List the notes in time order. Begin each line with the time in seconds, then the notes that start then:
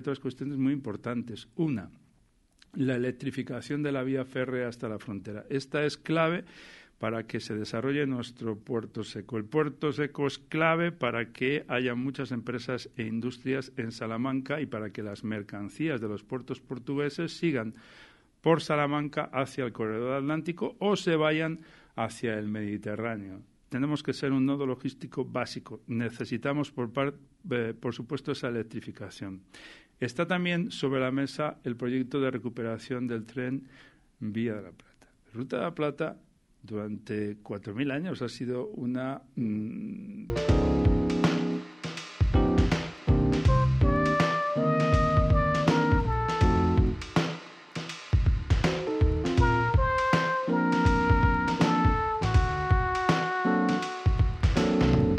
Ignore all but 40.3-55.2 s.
40.36 A4 D5, snare, ride
40.48 C#2 F3 B3 C#4 D#4 G#4, kick, ride
40.85 kick
41.10 ride
41.24 snare, hi-hat pedal, ride
41.84 snare, ride
41.97 ride
42.21 kick
42.34 F3 B3 C#4 D#4 G4, kick
42.58 kick, snare, ride
42.72 snare, hi-hat pedal, ride
43.07 B1 D#3 A#3 C4 D4 G4, kick
43.32 snare, ride
43.45 C2 C5, kick, ride
43.81 D#3 A#3 C4 D4 G4 D5, kick
44.06 ride
44.20 snare, hi-hat pedal, ride
44.56 D3 A#3 C4 A#4 D#5
44.62 D#3
44.80 snare, ride
44.93 kick, ride
45.17 kick
45.30 D5, kick
45.54 snare, ride
45.67 D#3 A#3 C4 D4 A#4, snare, hi-hat pedal, ride
45.92 kick
46.05 A#1 A4
46.29 snare, ride
46.41 F2 F3 A3 C4 D#4 F#4, kick, ride
46.77 kick
47.01 ride
47.16 snare, hi-hat pedal, ride
47.75 snare, ride
47.89 ride
48.13 kick
48.26 kick
48.50 kick, snare, ride
48.64 F#4 C5, snare, hi-hat pedal, ride
48.87 D#4 A4
49.01 D#2, kick
49.24 C4 F4, snare, ride
49.37 A#1 A#4, kick, ride
49.74 C5, kick
49.98 ride
50.13 snare, hi-hat pedal, ride
50.48 F3 A#3 C4 D4 A#4
50.72 snare, ride
50.85 kick, ride
51.10 kick
51.23 kick
51.48 snare, ride
51.59 F3 A#3 C4 D4 A4, snare, hi-hat pedal, ride
51.85 kick
52.21 A1 F#4, snare, ride
52.34 D2, kick, ride
52.71 kick
52.95 ride
53.09 snare, hi-hat pedal, ride
53.45 F#3 A#3 C4 D4 A4
53.69 snare, ride
53.82 ride
54.06 kick
54.19 kick
54.43 kick, snare, ride
54.56 F#3 A#3 C4 D4 A4, snare, hi-hat pedal, ride
54.81 C2, snare
54.93 F#1, mid tom